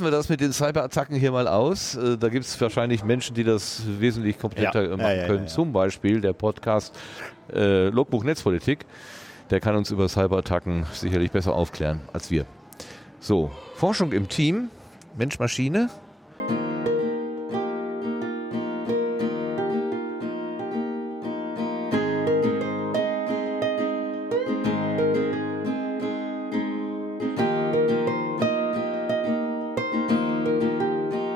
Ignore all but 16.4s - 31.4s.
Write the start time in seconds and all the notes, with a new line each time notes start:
Already playing: C5
16.48 D#3 F3 A#3 D#4 G4
16.86 A#4
16.99 A#3 D#4 G4
17.49 F3 A#3 D#4 G4
17.54 G4
18.02 A#3 D#4 G4
18.22 F4
18.51 F3 A#3 D#4 G4
18.85 F3 A#3 D#4 G4
18.89 A#4
19.19 D#3 F3 A#3 D#4 G4
19.58 G4
19.70 A#3 D#4 G4
19.92 F4
20.20 F3 A#3 D#4 G4
20.59 G4
20.71 A#3 D#4 G4
21.22 F3 A#3 D#4 G4
21.56 F3 A#3 D#4 G4
21.91 G#2 D#3 G#3 C4 D#4 G#4
22.27 A#4
22.42 G#2 D#3 G#3 C4 D#4 G#4
22.61 C5
22.94 G#3 C4 D#4 G#4 D#5
23.26 G#3 C4 D#4 G#4
23.62 D#5
23.77 G#3 C4 D#4 G#4
24.31 C5
24.46 G#3 C4 D#4 G#4
24.64 G#2 D#3 G#3 C4 D#4 G#4
24.98 A#4
25.14 G#2 D#3 G#3 C4 D#4 G#4
25.33 G#4
25.65 G#3 C4 D#4 G#4
26.00 G#3 C4 D#4 G#4
26.52 G#3 C4 D#4 G#4
27.20 G#3 C4 D#4 G#4
27.36 D#3 F3 A#3 D#4 G4
27.73 A#4
27.88 D#3 F3 A#3 D#4 G4
28.07 C5
28.38 F3 A#3 D#4 G4
28.42 D#5
28.73 F3 A#3 D#4 G4
29.09 D#5
29.24 A#3 D#4 G4
29.77 C5
29.92 A#3 D#4 G4
30.08 D#3 F3 A#3 D#4 G4
30.46 A#4
30.60 D#3 F3 A#3 D#4 G4
30.80 G4
31.11 F3 A#3 D#4 G4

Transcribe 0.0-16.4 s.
wir das mit den Cyberattacken hier mal aus. Äh, da gibt es wahrscheinlich Menschen, die das wesentlich kompletter ja. machen ja, können. Zum Beispiel der Podcast äh, Logbuch Netzpolitik. Der kann uns über Cyberattacken sicherlich besser aufklären als wir. So, Forschung im Team, Mensch-Maschine.